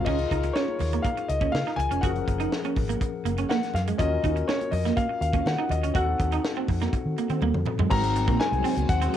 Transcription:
0.05 fingered electric bass C#2, clean electric guitar C#4, tine electric piano D#4 E4 G#4 A#4, grand piano D#5, kick, crash, muted conga, low conga
0.11 tine electric piano F4
0.18 closed hi-hat
0.31 fingered electric bass C#2, clean electric guitar D#4, kick, closed hi-hat
0.43 muted clean electric guitar stroke, closed hi-hat
0.53 clean electric guitar C#4, grand piano C#5, snare
0.68 high conga
0.79 fingered electric bass D#2, muted clean electric guitar stroke, open hi-hat, muted conga, low conga
0.93 clean electric guitar A#3, closed hi-hat, high conga
1.02 clean electric guitar A#3, grand piano F5, kick, closed hi-hat, muted conga
1.17 muted clean electric guitar stroke, closed hi-hat
1.29 fingered electric bass C#2, grand piano D#5, closed hi-hat
1.41 clean electric guitar C#4, kick, closed hi-hat, high conga
1.52 fingered electric bass C#3, grand piano F5, snare, muted conga, high conga
1.67 clean electric guitar D#4, snare
1.76 fingered electric bass C#2, grand piano G#5, muted clean electric guitar stroke, closed hi-hat, low conga
1.91 fingered electric bass F1, clean electric guitar C#4, closed hi-hat
2.01 fingered electric bass F#1, tine electric piano F3 C#4 G#4 A#4, clean electric guitar F#4, grand piano F#5, kick, closed hi-hat, muted conga, low conga
2.15 closed hi-hat
2.27 fingered electric bass F#1, muted clean electric guitar stroke, kick, closed hi-hat
2.40 clean electric guitar D#4, closed hi-hat
2.52 snare
2.64 clean electric guitar C#4, closed hi-hat, high conga
2.76 fingered electric bass G#1, muted clean electric guitar stroke, kick, open hi-hat, muted conga, low conga
2.89 clean electric guitar A#3, closed hi-hat, high conga
3.01 muted clean electric guitar stroke, kick, closed hi-hat
3.25 fingered electric bass F#1, clean electric guitar A#3, closed hi-hat, muted conga
3.38 clean electric guitar C#4, closed hi-hat, high conga
3.49 clean electric guitar A#3, grand piano F#5, snare, muted conga, high conga
3.63 snare, closed hi-hat
3.74 fingered electric bass F#2, grand piano F5, muted clean electric guitar stroke, snare, closed hi-hat, muted conga, low conga
3.87 clean electric guitar G#3, closed hi-hat
3.97 fingered electric bass D#2, tine electric piano C#4 F4 F#4 A#4, clean electric guitar C#4, grand piano D#5, kick, closed hi-hat, muted conga, low conga
4.23 fingered electric bass D#2, clean electric guitar D#4, kick, closed hi-hat
4.36 muted clean electric guitar stroke, closed hi-hat
4.48 clean electric guitar C#4, grand piano C#5, snare, muted conga
4.61 closed hi-hat, high conga
4.71 fingered electric bass F2, grand piano D#5, muted clean electric guitar stroke, open hi-hat, muted conga, low conga
4.85 clean electric guitar A#3, snare, closed hi-hat, high conga
4.97 clean electric guitar A#3, grand piano F5, kick, closed hi-hat
5.09 muted clean electric guitar stroke
5.21 fingered electric bass D#2, grand piano F5, closed hi-hat, muted conga
5.33 clean electric guitar C#4, kick, closed hi-hat, high conga
5.45 fingered electric bass D#3, grand piano F#5, snare, muted conga, high conga
5.58 clean electric guitar D#4
5.69 fingered electric bass D#2, grand piano D#5, muted clean electric guitar stroke, closed hi-hat, low conga
5.82 fingered electric bass D2, clean electric guitar C#4, closed hi-hat
5.93 fingered electric bass D#2, tine electric piano C4 D#4 F#4 A4, clean electric guitar F#4, grand piano F#5, kick, closed hi-hat, low conga
6.20 fingered electric bass D#2, muted clean electric guitar stroke, kick, closed hi-hat, muted conga
6.32 clean electric guitar D#4, closed hi-hat
6.44 snare, muted conga
6.57 clean electric guitar C4, high conga
6.68 fingered electric bass F2, muted clean electric guitar stroke, kick, open hi-hat, muted conga, low conga
6.81 clean electric guitar A#3, snare, closed hi-hat, high conga
6.93 muted clean electric guitar stroke, kick, closed hi-hat
7.05 fingered electric bass D#3
7.18 clean electric guitar A#3, closed hi-hat, muted conga
7.29 fingered electric bass D#3, clean electric guitar C4, closed hi-hat, high conga
7.41 fingered electric bass D#2, clean electric guitar A#3, high tom, high conga
7.54 fingered electric bass F2, mid tom
7.65 muted clean electric guitar stroke, mid tom, low conga
7.79 fingered electric bass F#2, clean electric guitar G#3, floor tom
7.89 fingered electric bass G#1, string machine F#3 G#3 C4, clean electric guitar G#3, tine electric piano C4 D#4 F#4 A#4, grand piano A#5, kick, crash, muted conga, low conga
8.03 closed hi-hat
8.16 muted clean electric guitar stroke, closed hi-hat
8.27 fingered electric bass A#1, clean electric guitar A#3, kick, closed hi-hat
8.40 grand piano G#5, snare, muted conga
8.52 fingered electric bass C2, closed hi-hat, high conga
8.64 clean electric guitar C4, open hi-hat, muted conga
8.77 fingered electric bass C#2, closed hi-hat, high conga
8.89 fingered electric bass D#2, grand piano F#5, kick, closed hi-hat, muted conga
9.02 clean electric guitar C4, closed hi-hat

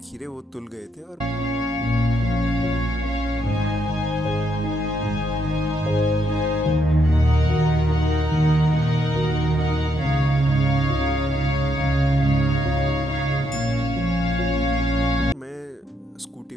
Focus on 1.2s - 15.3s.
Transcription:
Already playing: double bass section A#1, cello section A#2, grand piano A#2 F3 F4 C#5, viola section C#4, violin section C#5 F5
1.39 viola section C#4, grand piano C#4, violin section C#5 F5
1.80 double bass section A#1, grand piano A#2, cello section A#2
2.22 grand piano F3, viola section C#4, violin section C#5 F5
2.62 double bass section A#1, cello section A#2, grand piano F4 C#5
3.02 viola section C#4, grand piano C#4, violin section C#5 F5
3.43 double bass section G#1, grand piano G#2, cello section G#2, viola section D#4, violin section C5 G#5
3.83 grand piano D#3, viola section D#4, violin section C5 G#5
4.24 double bass section G#1, cello section G#2, grand piano G#4 C5
4.64 grand piano D#4, viola section D#4, violin section C5 G#5
5.03 double bass section G#1, grand piano G#2, cello section G#2
5.44 grand piano D#3, viola section D#4, violin section C5 G#5
5.86 double bass section G#1, cello section G#2, grand piano G#4 C5
6.26 viola section D#4, grand piano D#4, violin section C5 G#5
6.66 grand piano D#2, double bass section D#2, cello section D#3
7.07 grand piano A#2, viola section D#4, violin section A#4 F#5
7.49 double bass section D#2, cello section D#3, grand piano F#4 A#4
7.89 viola section D#4, grand piano D#4, violin section A#4 F#5
8.31 grand piano D#2, double bass section D#2, cello section D#3
8.72 grand piano A#2, viola section D#4, violin section A#4 F#5
9.14 double bass section D#2, cello section D#3, grand piano F#4 A#4
9.58 grand piano D#4, viola section D#4, violin section A#4 F#5
10.01 double bass section C#2, grand piano C#2, cello section C#3, viola section D#4, violin section C#5 F5
10.45 grand piano G#2, viola section D#4, violin section C#5 F5
10.90 double bass section C#2, cello section C#3, grand piano F4 C#5
11.32 viola section D#4, grand piano D#4, violin section C#5 F5
11.77 double bass section C#2, grand piano C#2, cello section C#3
12.20 grand piano G#2, viola section D#4, violin section C#5 F5
12.63 double bass section C#2, cello section C#3, grand piano F4 C#5
13.08 viola section D#4, grand piano D#4, violin section C#5 F5
13.51 double bass section A#1, cello section A#2, grand piano A#2, viola section C#4, violin section C#5 F5, triangle
13.96 grand piano F3
14.39 grand piano F4 C#5
14.79 grand piano C#4
15.20 grand piano A#2

